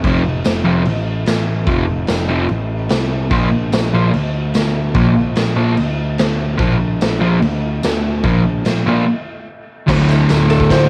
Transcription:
0.04 picked electric bass F1, distorted electric guitar F2 C3 F3, kick, crash
0.44 picked electric bass F1, snare, tambourine, crash
0.65 distorted electric guitar F2 C3 F3
0.85 picked electric bass A1, crash
1.26 picked electric bass A1, snare, tambourine, crash
1.67 picked electric bass F1, distorted electric guitar F2 C3 F3, kick, crash
2.07 picked electric bass F1, snare, tambourine, crash
2.28 distorted electric guitar F2 C3 F3
2.49 picked electric bass A1, crash
2.89 picked electric bass C2, snare, tambourine, crash
3.31 picked electric bass A#1, distorted electric guitar A#2 F3 A#3, kick, crash
3.72 picked electric bass A#1, snare, tambourine, crash
3.93 distorted electric guitar A#2 F3 A#3
4.13 picked electric bass D2, crash
4.54 picked electric bass D2, snare, tambourine, crash
4.94 picked electric bass A#1, distorted electric guitar A#2 F3 A#3, kick, crash
5.35 picked electric bass A#1, snare, tambourine, crash
5.56 distorted electric guitar A#2 F3 A#3
5.77 picked electric bass D2, crash
6.18 picked electric bass D2, snare, tambourine, crash
6.58 picked electric bass A#1, distorted electric guitar A#2 F3 A#3, kick, crash
7.01 picked electric bass A#1, snare, tambourine, crash
7.21 distorted electric guitar A#2 F3 A#3
7.42 picked electric bass D2, crash
7.83 picked electric bass D2, snare, tambourine, crash
8.23 picked electric bass A#1, distorted electric guitar A#2 F3 A#3, kick, crash
8.65 picked electric bass A#1, snare, tambourine, crash
8.86 distorted electric guitar A#2 F3 A#3
9.87 picked electric bass D1, distorted electric guitar D2 A2 D3, kick, snare, crash, tambourine
10.09 ride, tambourine
10.29 picked electric bass D1, snare, ride, tambourine
10.50 electric slide guitar A4, ride, tambourine
10.60 kick
10.70 picked electric bass D1, electric slide guitar C5, kick, snare, ride, tambourine

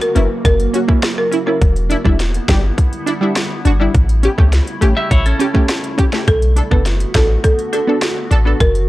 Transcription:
Already playing: ambient pad C#3 F#3 A#3 F#4, downlifter
0.01 marimba A#4, closed hi-hat
0.15 808-style bass F#1, synth stab A#3 C#4 E4, marimba B4, closed hi-hat
0.45 808-style bass F#1, marimba A#4, kick, closed hi-hat
0.60 closed hi-hat
0.73 synth stab C#4 F#4, closed hi-hat
0.88 synth stab A#3 C#4 E4, kick
1.03 cross-stick, snare, closed hi-hat
1.18 marimba A#4
1.31 synth stab C#4 E4, closed hi-hat
1.46 synth stab A#3 C#4 E4, marimba A#4
1.61 808-style bass E1, ambient pad D3 G3 B3 E4, kick, closed hi-hat
1.76 closed hi-hat
1.90 synth stab D4 E4, closed hi-hat
2.04 808-style bass E1, synth stab G3 D4 E4, kick
2.20 snare, closed hi-hat
2.34 closed hi-hat
2.48 808-style bass G1, synth stab G3 D4 G4, kick, snare, closed hi-hat
2.78 kick, closed hi-hat
2.93 closed hi-hat
3.06 synth stab D4 E4, closed hi-hat
3.21 synth stab G3 D4 E4
3.36 cross-stick, snare, closed hi-hat
3.65 808-style bass G1, synth stab D4 F#4, closed hi-hat
3.80 synth stab G3 D4 E4
3.95 808-style bass A1, ambient pad C#3 A3 E4, kick, closed hi-hat
4.09 closed hi-hat
4.23 synth stab C#4 G4, closed hi-hat
4.38 808-style bass C#2, synth stab A3 C#4 G4, kick
4.53 snare, closed hi-hat
4.67 closed hi-hat
4.81 808-style bass A1, synth stab A3 C#4 G4, closed hi-hat
4.97 clean electric guitar G4 E5
5.11 808-style bass A1, clean electric guitar E4 C#5, kick, closed hi-hat
5.26 clean electric guitar C#4 A4, closed hi-hat
5.39 synth stab C#4 G4, closed hi-hat
5.54 synth stab A3 C#4 G4, kick
5.69 cross-stick, snare, closed hi-hat
5.84 closed hi-hat
5.98 synth stab C#4 G4, kick, closed hi-hat
6.12 synth stab A3 C#4 G4, snare
6.28 808-style bass B1, ambient pad D3 B3 F#4, marimba A4, kick, closed hi-hat
6.42 closed hi-hat
6.56 synth stab D4 A4, closed hi-hat
6.71 808-style bass F#1, synth stab B3 D4 A4, marimba B4, kick
6.86 snare, closed hi-hat
7.00 closed hi-hat
7.14 808-style bass A1, synth stab B3 D4 A4, marimba A4, kick, snare, closed hi-hat
7.44 marimba A4, kick, closed hi-hat
7.59 closed hi-hat
7.73 synth stab D4 A4, marimba A4, closed hi-hat
7.87 synth stab B3 D4 A4
8.02 cross-stick, snare, closed hi-hat
8.31 808-style bass A1, synth stab D4 A4, closed hi-hat
8.45 synth stab B3 D4 A4
8.60 808-style bass F#1, marimba A#4, kick, closed hi-hat
8.75 closed hi-hat

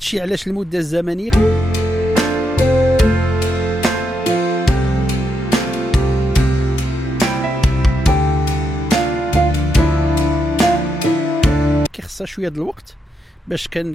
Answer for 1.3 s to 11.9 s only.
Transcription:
1.32 fingered electric bass F1, grand piano F3, ambient pad F3 C4 A4, nylon-string guitar A3 A4, kick, ride
1.74 ride
2.15 nylon-string guitar D4 D5, grand piano F4 A4 C5, snare, ride
2.57 fingered electric bass F1, nylon-string guitar C4 C5, ride
2.99 fingered electric bass F1, nylon-string guitar A3 A4, grand piano F4 A4 C5, kick, ride
3.42 ride
3.83 grand piano F4 A4 C5, snare, ride
4.26 nylon-string guitar F3 F4, ride
4.67 fingered electric bass C2, grand piano C3, nylon-string guitar G3 G4, ambient pad A3 F4, kick, ride
5.09 ride
5.52 grand piano A3 C4 F4, snare, ride
5.73 ride
5.94 fingered electric bass C2, nylon-string guitar G3 G4, kick, ride
6.35 fingered electric bass C2, grand piano C3, ambient pad C3 G3 E4, kick, ride
6.78 ride
7.20 grand piano G3 C4 E4 G5, snare, ride
7.44 grand piano E5
7.63 fingered electric bass C2, kick, ride
7.85 kick
8.06 fingered electric bass D2, grand piano D3, ambient pad D3 F3 D4, nylon-string guitar G4 G5, kick, ride
8.47 ride
8.91 grand piano D4 F4, nylon-string guitar F4 F5, snare, ride
9.33 fingered electric bass D2, nylon-string guitar F4 F5, ride
9.54 ride
9.74 fingered electric bass D2, grand piano F3 D4 E4, nylon-string guitar E4 E5, kick, ride
10.17 ride
10.59 grand piano F3 D4, nylon-string guitar F5, snare, ride
10.63 nylon-string guitar F4
11.01 nylon-string guitar E4 E5, ride
11.43 fingered electric bass D2, grand piano D3, ambient pad G3 A#3 D4, nylon-string guitar D4 D5, kick, ride

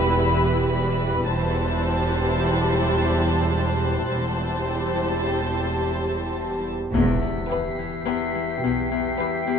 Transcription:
Already playing: double bass section E1, cello section E2, viola section G3 E4, ambient pad G4 B4 B5, violin section B4 B5 E6
1.28 double bass section E1, cello section E2, viola section G3 E4, ambient pad G4 C5 A5, violin section C5 A5 C6 F#6
4.10 double bass section E1, cello section E2, viola section G3 E4, ambient pad G4 C5 A5, violin section C5 A5
4.87 violin section G6
6.93 double bass section E1, cello section E2, harp E2, ambient pad G4 B4 G5, violin section B6, impact
7.21 harp E2
7.49 harp E3, viola section B3, violin section G4 B4 C7
7.78 harp E3
8.05 harp E2, viola section B3, violin section G4 B4
8.35 harp E3
8.63 double bass section B1, harp E2, cello section B2
8.92 harp E2
9.19 harp E3, viola section B3, violin section G4 B4
9.47 harp E2

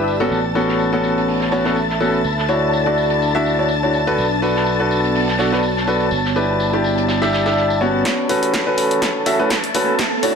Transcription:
Already playing: fingered electric bass G1, upright piano D4 E4 G4 B4, ambient pad G4 D5 A5, string section E5 E6
0.08 tambourine
0.20 upright piano B3 C#4 F#4 A4, closed hi-hat
0.31 fingered electric bass A1, ambient pad A4, string section A5 A6, tambourine
0.55 upright piano B3 C#4 F#4 A4, tambourine
0.68 ambient pad E5, snare
0.79 tambourine
0.93 upright piano B3 C#4 F#4 A4
1.04 tambourine
1.18 ambient pad B5, closed hi-hat
1.28 open hi-hat
1.41 snare
1.52 upright piano B3 C#4 F#4 C#5, tambourine
1.65 upright piano B3 C#4 F#4 A4, snare
1.76 tambourine
1.90 snare
2.00 upright piano B3 C#4 F#4 A4, tambourine
2.13 closed hi-hat
2.24 fingered electric bass D2, ambient pad D4, tambourine
2.38 snare
2.48 upright piano D4 E4 F#4 C#5, tambourine
2.73 tambourine
2.86 upright piano D4 E4 F#4 D5
2.98 tambourine
3.10 closed hi-hat
3.22 tambourine
3.35 upright piano D4 E4 F#4 E5
3.46 tambourine
3.59 upright piano D4 E4 F#4 C#5
3.69 tambourine
3.83 upright piano D4 E4 F#4 C#5
3.93 tambourine
4.07 upright piano D4 F#4 A4 B4, closed hi-hat
4.18 fingered electric bass B1, ambient pad B3, tambourine
4.41 upright piano D4 F#4 A4 B4, ambient pad F#4, tambourine
4.56 snare
4.66 tambourine
4.80 upright piano D4 F#4 A4 B4
4.91 tambourine
5.04 closed hi-hat
5.15 open hi-hat
5.28 snare
5.39 upright piano D4 F#4 A4 D5, snare, tambourine
5.52 upright piano D4 F#4 A4 B4, snare
5.63 tambourine
5.77 snare
5.87 upright piano D4 F#4 A4 B4, tambourine
6.00 closed hi-hat
6.11 fingered electric bass G1, ambient pad G4, tambourine
6.25 snare
6.36 upright piano D4 E4 G4 B4, tambourine
6.60 tambourine
6.73 upright piano D4 E4 G4 D5
6.84 tambourine
6.98 ambient pad A5, closed hi-hat
7.08 snare, tambourine
7.22 upright piano D4 E4 G4 E5, snare, tambourine
7.33 snare, tambourine
7.46 upright piano D4 E4 G4 E5, snare, tambourine
7.56 snare
7.70 tambourine
7.81 upright piano B3 C#4 F#4 C#5
8.05 ambient pad A4, string section A5 A6, kick, snare, closed hi-hat, riser
8.29 fingered electric bass A1, upright piano C#4 F#4 A4 B4, open hi-hat
8.43 closed hi-hat
8.54 kick, snare, closed hi-hat
8.59 ambient pad E5
8.67 fingered electric bass A1, upright piano C#4 F#4 A4 B4
8.73 ambient pad B5
8.78 open hi-hat
8.91 closed hi-hat
9.02 kick, snare, closed hi-hat
9.26 fingered electric bass A1, upright piano C#4 F#4 A4 E5, open hi-hat
9.39 fingered electric bass A2, upright piano C#4 F#4 A4 B4
9.50 kick, snare, closed hi-hat
9.64 closed hi-hat
9.75 fingered electric bass A1, upright piano C#4 F#4 A4 B4, open hi-hat
9.99 ambient pad D4, kick, snare, closed hi-hat
10.23 fingered electric bass D2, upright piano D4 E4 F#4 C#5, open hi-hat

